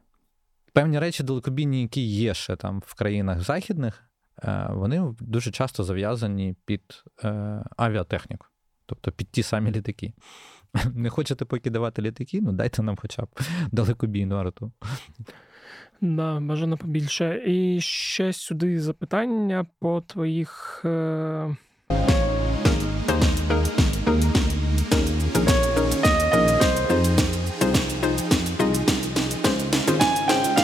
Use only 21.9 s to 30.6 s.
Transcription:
Already playing: fm bass G#1, supersaw synth C#3 G#3 C#4 D#4 F4, synth pluck C#4 F4 G#4 C5, grand piano F5
22.07 fm bass A1, grand piano C#5, kick, snare
22.65 fm bass G#1, synth pluck A#3 D#4 G#4 A#4, kick, snare
22.80 closed hi-hat
23.08 fm bass D#2, synth pluck A#3 D#4 G#4 C5, closed hi-hat
23.22 kick, snare
23.37 closed hi-hat
23.50 synth pluck A#3 D#4 G#4 A#4
23.65 closed hi-hat
23.78 fm bass G#1, kick, snare
23.93 closed hi-hat
24.07 fm bass D#2, synth pluck A#3 D#4 G#4 A#4
24.22 closed hi-hat
24.35 fm bass D2, kick, snare
24.50 closed hi-hat
24.78 closed hi-hat
24.91 fm bass D#2, synth pluck C#4 D#4 G#4 A#4, supersaw synth C#4 F4 G#4, kick, snare, shaker
25.07 closed hi-hat, shaker
25.20 shaker
25.35 fm bass A#1, synth pluck C#4 D#4 G#4 A#4, closed hi-hat, shaker
25.47 grand piano C#5, kick, snare, shaker
25.63 closed hi-hat, shaker
25.76 synth pluck C#4 D#4 G#4 A#4, shaker
25.92 closed hi-hat, shaker
26.03 fm bass D#2, grand piano D#5, kick, snare, shaker
26.20 closed hi-hat, shaker
26.32 fm bass A#1, synth pluck C#4 D#4 G#4 A#4, grand piano D#5, shaker
26.48 closed hi-hat, shaker
26.60 fm bass C2, grand piano C5, kick, snare, shaker
26.77 closed hi-hat, shaker
26.90 fm bass F2, supersaw synth F3 D#4 G5, synth pluck D#4 F4 G#4 C5, shaker
27.04 closed hi-hat, shaker
27.18 kick, snare, shaker
27.33 closed hi-hat, shaker
27.46 shaker
27.61 fm bass C2, synth pluck D#4 F4 G#4 C5, closed hi-hat, shaker
27.74 kick, snare, shaker
27.90 closed hi-hat, shaker
28.03 synth pluck D#4 F4 G#4 C5, shaker
28.18 closed hi-hat, shaker
28.31 fm bass F2, kick, snare, shaker
28.46 closed hi-hat, shaker
28.59 fm bass C2, synth pluck D#4 F4 G#4 D#5, shaker
28.74 closed hi-hat, shaker
28.88 fm bass C2, kick, snare, shaker
29.03 closed hi-hat, shaker
29.16 snare, shaker
29.31 closed hi-hat, shaker
29.44 fm bass C#2, supersaw synth C#3 G#3, synth pluck C#4 F4 G#4 C5, kick, snare, shaker
29.60 closed hi-hat, shaker
29.73 snare, shaker
29.87 fm bass G#1, synth pluck C#4 F4 G#4 C5, closed hi-hat, shaker
30.00 grand piano G#5, kick, snare, shaker
30.16 closed hi-hat, shaker
30.28 synth pluck C#4 F4 G#4 C5, grand piano G5, snare, shaker
30.44 closed hi-hat, shaker
30.56 fm bass C#2, grand piano F5, kick, snare, shaker

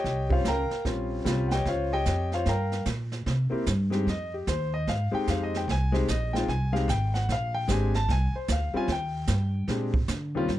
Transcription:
Already playing: grand piano G4 C#5 D#5 G5
0.04 upright bass C2, brush sweep, kick, snare
0.29 grand piano G3 C4 C#4 F4 C5 C#5 F5, kick
0.45 upright bass C#2, grand piano A#5, kick, snare, hi-hat pedal
0.49 grand piano A#4 F5 G5
0.70 muted upright bass stroke, snare
0.84 upright bass A#1, grand piano G3 C4 C#4 F4, brush sweep, kick, snare
1.25 upright bass C2, grand piano G3 C4 C#4 F4, kick, snare, hi-hat pedal
1.48 grand piano F#5 G5, snare
1.53 grand piano G4 C#5 D#5
1.65 upright bass C#2, grand piano F4 C5 C#5 F5, brush sweep, kick, snare
1.93 grand piano G4 C#5 D#5 G5
2.05 upright bass F2, kick, snare, hi-hat pedal
2.32 grand piano F4 C5 C#5 F5, snare
2.46 upright bass G2, grand piano A#4 F5 G5 A#5, brush sweep, kick, snare
2.72 snare
2.85 upright bass A#2, kick, snare, hi-hat pedal
3.12 snare
3.26 upright bass C3, brush sweep, kick, snare
3.50 grand piano A#3 C4 E4 G4, muted upright bass stroke
3.66 upright bass G2, kick, snare, hi-hat pedal
3.90 grand piano G#3 C4 D#4 G4, snare
4.07 upright bass F2, grand piano D#5, brush sweep, kick, snare
4.34 grand piano G4
4.47 upright bass D#2, grand piano C5, kick, snare, hi-hat pedal
4.74 grand piano D#5
4.87 upright bass G#2, grand piano F5, brush sweep, kick, snare
5.11 grand piano G#3 C4 D#4 G4 G5, muted upright bass stroke
5.27 upright bass F2, grand piano F5, kick, snare, hi-hat pedal
5.43 grand piano D#5
5.54 grand piano G5, snare
5.68 upright bass C2, grand piano G#5, brush sweep, kick, snare
5.92 grand piano G#3 C4 D#4 G4 C5, snare
6.08 upright bass A#1, grand piano D#5, kick, snare, hi-hat pedal
6.33 grand piano G#3 C4 D#4 F4 G5, snare
6.48 upright bass C2, grand piano G#5, brush sweep, kick, snare
6.72 grand piano G#3 C4 D#4 G4 F5, snare
6.88 upright bass G#1, grand piano G5, kick, snare, hi-hat pedal
7.14 grand piano F#5, snare
7.28 upright bass A#1, grand piano F5, brush sweep, kick, snare
7.54 grand piano G5
7.68 upright bass G#1, grand piano G#3 C4 D4 G4, kick, snare, hi-hat pedal
7.72 grand piano G#5
7.94 grand piano A5, snare
8.08 upright bass C2, grand piano G#5, brush sweep, kick, snare
8.34 grand piano C5, muted upright bass stroke
8.48 upright bass D2, kick, snare, hi-hat pedal
8.52 grand piano F5
8.74 grand piano G3 C4 C#4 F4 G#5, muted upright bass stroke
8.88 upright bass D#2, brush sweep, kick, snare
8.92 grand piano G5
9.27 upright bass G2, kick, snare, hi-hat pedal
9.68 upright bass A#2, grand piano G#3 C4 D4 G4, brush sweep, kick, snare
9.94 kick
10.08 upright bass D3, kick, snare, hi-hat pedal
10.35 grand piano D#2 G3 C4 C#4 F4
10.48 upright bass G2, brush sweep, kick, snare

